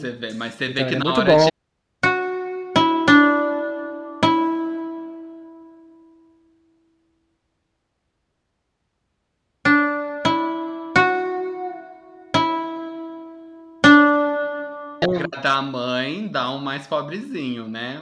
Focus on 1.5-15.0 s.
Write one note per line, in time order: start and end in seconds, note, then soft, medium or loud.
2.03 4.15 F#4 soft
2.76 4.22 E4 soft
3.08 5.50 D4 medium
4.23 7.31 E4 soft
9.65 12.08 D4 soft
10.25 11.82 E4 soft
10.96 11.66 F#4 medium
11.66 11.82 F4 medium
11.82 12.34 E4 medium
12.34 14.61 E4 medium
13.84 15.02 D4 medium